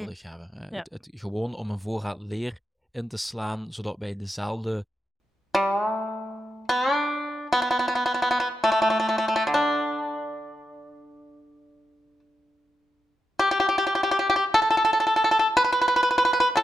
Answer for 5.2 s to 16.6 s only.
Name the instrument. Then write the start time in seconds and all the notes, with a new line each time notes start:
pipa
5.55 G3
5.75 G#3
5.88 A3
6.69 B3
6.93 D4
7.53 B3
7.62 B3
7.71 B3
7.79 B3
7.88 B3
7.95 B3
8.06 B3
8.14 B3
8.22 B3
8.31 B3
8.40 B3
8.64 A3
8.72 A3
8.82 A3
8.90 A3
9.00 A3
9.09 A3
9.18 A3
9.28 A3
9.36 A3
9.47 D3
9.54 D4
13.39 G4
13.51 G4
13.60 G4
13.69 G4
13.78 G4
13.87 G4
13.95 G4
14.03 G4
14.11 G4
14.19 G4
14.30 G4
14.36 G4
14.54 A4
14.62 A4
14.70 A4
14.77 A4
14.85 A4
14.93 A4
15.00 A4
15.07 A4
15.16 A4
15.24 A4
15.31 A4
15.39 A4
15.57 B4
15.64 B4
15.72 B4
15.82 B4
15.88 B4
15.96 B4
16.03 B4
16.11 B4
16.18 B4
16.25 B4
16.33 B4
16.40 B4
16.56 A2 A4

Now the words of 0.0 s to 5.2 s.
nodig hebben. hè. Ja. Het, het, gewoon om een voorraad leer in te slaan, zodat wij dezelfde